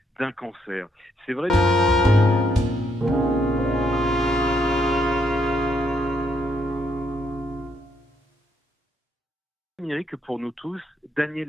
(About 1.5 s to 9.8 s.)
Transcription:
Already playing: baritone saxophone F3, trumpet A#4
1.53 upright bass F#2, kick, snare, hi-hat pedal, ride
1.89 kick
2.04 upright bass G#2, upright piano C4 C#4 D#4 G#4, kick, ride
2.56 upright bass A#2, kick, hi-hat pedal, ride
3.01 upright piano A#2 A#3
3.06 upright bass A#1, baritone saxophone C#3, upright piano C4 C#4, trumpet F4
3.10 upright piano D#4 G#4
3.58 upright piano C5
3.66 upright piano D#5
3.74 upright piano G#5
3.83 upright piano C6
3.93 upright piano D#6
4.03 upright piano G#6
4.15 upright piano C7

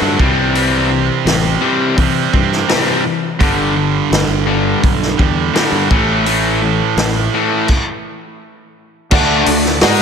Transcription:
Already playing: overdriven electric guitar D3 F#3 A3, distorted electric guitar D4
0.01 fingered electric bass G2
0.19 fingered electric bass C2, overdriven electric guitar C3 E3 G3, distorted electric guitar C4, kick
0.54 overdriven electric guitar C3 E3 G3, open hi-hat
0.90 overdriven electric guitar C3 E3
1.25 fingered electric bass A1, overdriven electric guitar C3 E3, snare, open hi-hat
1.61 overdriven electric guitar C3 E3 G3
1.97 overdriven electric guitar C3 E3, fingered electric bass C3, distorted electric guitar G3, kick, open hi-hat
2.01 distorted electric guitar C4
2.33 fingered electric bass G2, overdriven electric guitar C3 E3, distorted electric guitar G3 C4, kick
2.52 snare
2.68 overdriven electric guitar C3 E3 G3, snare, open hi-hat
3.03 overdriven electric guitar C3 E3
3.40 fingered electric bass G1, overdriven electric guitar G2 D3 G3, kick, open hi-hat
3.76 overdriven electric guitar G2 D3
4.10 fingered electric bass G1, overdriven electric guitar G2 D3, snare, open hi-hat
4.28 fingered electric bass G1
4.46 overdriven electric guitar G2 D3 G3
4.81 fingered electric bass B1, overdriven electric guitar G2 D3, kick, open hi-hat
5.03 snare
5.17 fingered electric bass E2, overdriven electric guitar G2 D3, distorted electric guitar G3, kick
5.53 overdriven electric guitar G2 D3 G3, snare, open hi-hat
5.72 fingered electric bass G2
5.90 fingered electric bass A1, overdriven electric guitar A2 E3 A3, kick
6.26 overdriven electric guitar A2 E3 A3, open hi-hat
6.62 overdriven electric guitar A2 E3
6.96 fingered electric bass A1, overdriven electric guitar A2 E3, snare, open hi-hat
7.34 overdriven electric guitar A2 E3 A3
7.68 kick, crash
9.11 fingered electric bass D2, overdriven electric guitar D3 A3 D4, upright piano F#4 A4 D5 F#5, tonewheel organ F#4 D5, kick, crash
9.46 fingered electric bass D2, overdriven electric guitar D3 A3, open hi-hat
9.65 snare
9.81 fingered electric bass G#2, overdriven electric guitar G#3 D#4 G#4, upright piano F#4 D5 F#5, snare, open hi-hat

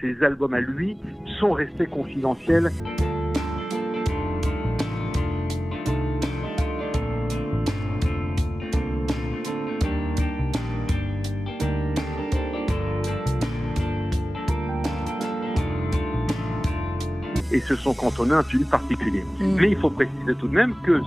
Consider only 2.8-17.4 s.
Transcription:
Already playing: reed electric piano G3 A#3 F4 A4
2.85 clean electric guitar F3 A#3 D4 A4
2.98 picked electric bass D2, clean electric guitar F3 A#3, reed electric piano G3 A#3 F4 A4, kick, closed hi-hat
3.02 clean electric guitar D4 A4
3.35 clean electric guitar G2 D3 F3 A#3 D4 A4, snare, closed hi-hat
3.58 clean electric guitar F3 A#3 D4 A4
3.70 clean electric guitar F3 A#3, reed electric piano G3 A#3 F4 A4, closed hi-hat
3.75 clean electric guitar D4 A4
3.94 clean electric guitar F3 A#3 D4 A4
4.06 picked electric bass F1, clean electric guitar F2 C3 D#3 A3 D4 F4, reed electric piano G3 D4 D#4 A4, kick, closed hi-hat
4.43 clean electric guitar D#3 A3 D4 F4, kick, closed hi-hat
4.64 picked electric bass A#1
4.79 picked electric bass A1, clean electric guitar F2 C3 D#3 A3 D4 F4, snare, closed hi-hat
5.14 picked electric bass F1, clean electric guitar D#3 A3 D4 F4, kick, closed hi-hat
5.50 closed hi-hat
5.71 clean electric guitar D#3 A3 D4 F4
5.85 picked electric bass C2, clean electric guitar D#3 A3 D4 F4, reed electric piano G3 D4 D#4 A4, closed hi-hat
6.22 clean electric guitar F2 C3 D#3 A3 D4 F4, snare, closed hi-hat
6.43 clean electric guitar D#3 A3 D4 F4, reed electric piano G4 D#5
6.58 clean electric guitar D#3 A3 D4 F4, reed electric piano A4 F5, kick, closed hi-hat
6.79 clean electric guitar D#3 A3 D4 F4, reed electric piano F4 D5
6.94 picked electric bass A#1, clean electric guitar A#2 D3 A3 C4 F4, reed electric piano A#3 C4 D4 A4, kick, closed hi-hat
7.30 clean electric guitar D3 A3 C4 F4, closed hi-hat
7.52 picked electric bass A1
7.66 picked electric bass G1, clean electric guitar A#2 D3 A3 C4 F4, snare, closed hi-hat
8.02 picked electric bass F1, clean electric guitar D3 A3 C4 F4, kick, closed hi-hat
8.38 kick, closed hi-hat
8.60 clean electric guitar A3 C4 F4
8.73 picked electric bass C2, clean electric guitar D3 A3 C4, reed electric piano A#3 C4 D4 A4, kick, closed hi-hat
8.77 clean electric guitar F4
9.08 clean electric guitar A#2 D3 A3 C4 F4, snare, closed hi-hat
9.31 clean electric guitar A3 C4 F4
9.44 clean electric guitar D3 A3 C4 F4, reed electric piano A3 C4 D4 A4, closed hi-hat
9.67 clean electric guitar A3 C4 F4
9.81 picked electric bass D#2, clean electric guitar D#3 G3 A#3 D4 G4, reed electric piano F3 D4 D#4 A#4, kick, closed hi-hat
9.87 reed electric piano G3
10.17 clean electric guitar G3 A#3 D4, kick, closed hi-hat
10.21 clean electric guitar G4
10.39 picked electric bass C2
10.54 picked electric bass A#1, clean electric guitar D#3 G3 A#3 D4 G4, snare, closed hi-hat
10.88 picked electric bass G1, clean electric guitar G3 A#3 D4 G4, kick, closed hi-hat
11.24 closed hi-hat
11.46 clean electric guitar A#3 D4 G4
11.59 picked electric bass D2, reed electric piano G3 D4 D#4 A#4, clean electric guitar G3 A#3 D4 G4, closed hi-hat
11.96 clean electric guitar D#3 G3 A#3 D4 G4, reed electric piano C4 A4, snare, closed hi-hat
12.17 clean electric guitar A#3 D4 G4, reed electric piano D4 A#4
12.32 clean electric guitar G3 A#3 D4, reed electric piano D#4 C5, kick, closed hi-hat
12.36 clean electric guitar G4
12.53 clean electric guitar A#3 D4 G4, reed electric piano F4 D5
12.67 picked electric bass G1, clean electric guitar G2 D3 F3 A#3 D4 A4, reed electric piano G3 A#3 F4 A4, kick, closed hi-hat
13.04 clean electric guitar F3 A#3 D4, closed hi-hat
13.09 clean electric guitar A4
13.26 picked electric bass C2, closed hi-hat
13.40 picked electric bass A#1, clean electric guitar G2 D3 F3 A#3 D4 A4, snare, closed hi-hat
13.76 picked electric bass G1, clean electric guitar F3 A#3 D4, kick, closed hi-hat
13.80 clean electric guitar A4
14.12 kick, closed hi-hat
14.35 clean electric guitar F3 A#3 D4 A4
14.48 picked electric bass D2, reed electric piano G3 A#3 F4 A#4 A#5, clean electric guitar A#3 D4 A4, kick, closed hi-hat
14.69 reed electric piano G5
14.84 clean electric guitar G2 D3 F3 A#3 D4 A4, reed electric piano F5, snare, closed hi-hat
15.06 clean electric guitar F3 A#3 D4 A4, closed hi-hat
15.18 clean electric guitar F3 A#3, reed electric piano G3 A#3 F4 A4 F5, snare, closed hi-hat
15.23 clean electric guitar D4 A4
15.42 clean electric guitar F3 A#3 D4 A4
15.54 picked electric bass F1, clean electric guitar F2 C3 D#3, reed electric piano G3 D4 D#4 A4, kick, closed hi-hat
15.58 clean electric guitar A3 D4 F4
15.92 clean electric guitar D#3 A3 D4 F4, kick, closed hi-hat
16.14 picked electric bass A#1
16.27 picked electric bass A1, clean electric guitar F2 C3 D#3 A3 D4 F4, snare, closed hi-hat
16.64 picked electric bass F1, clean electric guitar D#3 A3 D4 F4, kick, closed hi-hat
17.00 closed hi-hat
17.22 clean electric guitar D#3 A3 D4 F4
17.33 picked electric bass C2, clean electric guitar D#3 A3 D4, reed electric piano G3 D4 D#4 F4, closed hi-hat

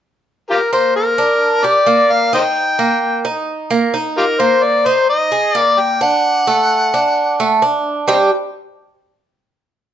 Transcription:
0.50 harmonica F4 G4 A#4
0.73 cuban tres A#3, harmonica C5
0.96 harmonica A#4
1.18 cuban tres D4
1.64 cuban tres G4, harmonica D5
1.87 cuban tres A#3
2.11 harmonica F5
2.33 cuban tres D#4, harmonica C5 D#5 G5
2.79 cuban tres A#3
3.25 cuban tres D#4
3.71 cuban tres A#3
3.94 cuban tres D#4
4.17 harmonica F4 G4 A#4
4.40 cuban tres A#3, harmonica C5
4.63 harmonica D5
4.86 cuban tres D#4, harmonica C5
5.09 harmonica D#5
5.32 cuban tres G#4
5.55 cuban tres A#3, harmonica D5
5.79 harmonica G5
6.01 cuban tres D4, harmonica F#5
6.47 cuban tres A3
6.94 cuban tres D4
7.40 cuban tres A3
7.62 cuban tres D4
8.08 cuban tres G3 D4 G4, harmonica C5 D#5 G5

